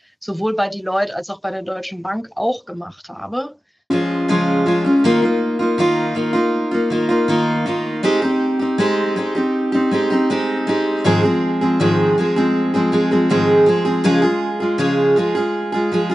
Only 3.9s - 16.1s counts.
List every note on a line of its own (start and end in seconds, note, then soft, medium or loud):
3.91 4.28 F3 medium
3.91 4.28 G#3 medium
3.91 4.29 C#4 medium
3.91 4.29 F4 medium
4.28 4.66 C#3 medium
4.28 4.65 F3 medium
4.28 4.65 G#3 medium
4.28 4.67 C#4 medium
4.28 4.67 F4 medium
4.66 4.85 F3 medium
4.66 4.85 G#3 medium
4.66 4.85 C#4 medium
4.66 4.83 F4 medium
4.84 5.05 G#3 soft
4.84 5.04 C#4 medium
4.84 5.04 F4 medium
5.04 5.23 D#3 medium
5.04 5.23 A#3 medium
5.04 5.22 D#4 medium
5.04 5.21 F4 medium
5.22 5.61 A#3 soft
5.22 5.60 D#4 medium
5.22 5.58 F4 medium
5.59 5.78 A#3 soft
5.59 5.78 D#4 soft
5.59 5.78 F4 soft
5.78 6.14 D#3 medium
5.78 6.15 A#3 medium
5.78 6.15 D#4 medium
5.78 6.17 F4 medium
6.15 6.34 D#3 medium
6.15 6.35 A#3 medium
6.15 6.34 D#4 medium
6.15 6.32 F4 medium
6.33 6.73 A#3 soft
6.33 6.72 D#4 medium
6.33 6.70 F4 medium
6.71 6.90 A#3 medium
6.71 6.91 D#4 medium
6.71 6.91 F4 medium
6.90 7.10 D#3 medium
6.90 7.10 A#3 medium
6.90 7.09 D#4 medium
6.90 7.08 F4 medium
7.09 7.28 A#3 soft
7.09 7.28 D#4 medium
7.09 7.28 F4 medium
7.28 7.64 D#3 medium
7.28 7.66 A#3 medium
7.28 7.67 D#4 medium
7.28 7.67 F4 medium
7.66 8.03 D#3 medium
7.66 8.03 A#3 medium
7.66 8.03 D#4 medium
7.66 8.04 F4 medium
8.03 8.22 G#3 medium
8.03 8.22 C4 medium
8.03 8.22 D#4 loud
8.03 8.21 G4 medium
8.22 8.61 C4 medium
8.22 8.60 D#4 soft
8.22 8.58 G4 medium
8.59 8.78 C4 soft
8.59 8.79 D#4 medium
8.59 8.78 G4 soft
8.78 9.15 G#3 medium
8.78 9.16 C4 medium
8.78 9.17 D#4 medium
8.78 9.17 G4 loud
9.16 9.35 G#3 medium
9.16 9.36 C4 medium
9.16 9.35 D#4 medium
9.16 9.34 G4 medium
9.35 9.74 C4 soft
9.35 9.73 D#4 medium
9.35 9.71 G4 medium
9.72 9.91 C4 medium
9.72 9.92 D#4 medium
9.72 9.91 G4 medium
9.91 10.10 G#3 medium
9.91 10.11 C4 medium
9.91 10.11 D#4 medium
9.91 10.09 G4 medium
10.10 10.29 C4 medium
10.10 10.30 D#4 medium
10.10 10.29 G4 medium
10.30 10.66 G#3 medium
10.30 10.67 C4 medium
10.30 10.68 D#4 medium
10.30 10.68 G4 loud
10.67 11.04 G#3 medium
10.67 11.05 C4 medium
10.67 11.05 D#4 medium
10.67 11.06 G4 medium
11.04 11.23 G#2 medium
11.04 11.23 D#3 medium
11.04 11.23 F3 medium
11.04 11.23 G#3 medium
11.04 11.23 C4 loud
11.04 11.22 G#4 loud
11.23 11.62 F3 soft
11.23 11.62 G#3 medium
11.23 11.61 C4 medium
11.23 11.60 G#4 medium
11.61 11.80 F3 soft
11.61 11.80 G#3 soft
11.61 11.80 C4 medium
11.61 11.79 G#4 medium
11.80 12.17 G#2 medium
11.80 12.17 D#3 medium
11.80 12.17 F3 medium
11.80 12.17 G#3 medium
11.80 12.18 C4 medium
11.80 12.18 G#4 medium
12.18 12.36 F3 medium
12.18 12.36 G#3 medium
12.18 12.36 C4 medium
12.18 12.35 G#4 medium
12.36 12.75 F3 soft
12.36 12.74 G#3 medium
12.36 12.74 C4 medium
12.36 12.73 G#4 medium
12.74 12.91 F3 medium
12.74 12.92 G#3 medium
12.74 12.92 C4 medium
12.74 12.92 G#4 medium
12.92 13.10 F3 medium
12.92 13.11 G#3 medium
12.92 13.11 C4 medium
12.92 13.10 G#4 medium
13.11 13.29 F3 medium
13.11 13.30 G#3 medium
13.11 13.30 C4 medium
13.11 13.29 G#4 medium
13.30 13.67 G#2 medium
13.30 13.67 D#3 medium
13.30 13.65 F3 medium
13.30 13.66 G#3 medium
13.30 13.67 C4 medium
13.30 13.68 G#4 medium
13.66 13.85 F3 medium
13.66 13.85 G#3 medium
13.66 13.85 C4 medium
13.66 13.84 G#4 medium
13.85 14.03 F3 soft
13.85 14.03 G#3 soft
13.85 14.04 C4 medium
13.85 14.04 G#4 medium
14.04 14.23 C#3 medium
14.04 14.23 F3 medium
14.04 14.23 G#3 loud
14.04 14.22 F4 loud
14.04 14.21 G#4 medium
14.22 14.61 G#3 soft
14.22 14.61 F4 medium
14.22 14.59 G#4 medium
14.60 14.78 G#3 soft
14.60 14.79 F4 soft
14.60 14.79 G#4 medium
14.78 15.16 C#3 medium
14.78 15.15 F3 medium
14.78 15.16 G#3 medium
14.78 15.17 F4 medium
14.78 15.17 G#4 medium
15.16 15.35 F3 medium
15.16 15.35 G#3 medium
15.16 15.36 F4 medium
15.16 15.34 G#4 medium
15.35 15.74 G#3 medium
15.35 15.73 F4 medium
15.35 15.71 G#4 medium
15.72 15.91 G#3 soft
15.72 15.92 F4 medium
15.72 15.91 G#4 medium
15.92 16.10 F3 medium
15.92 16.11 G#3 medium
15.92 16.10 F4 medium
15.92 16.08 G#4 medium
16.10 16.15 F4 medium
16.10 16.15 G#4 medium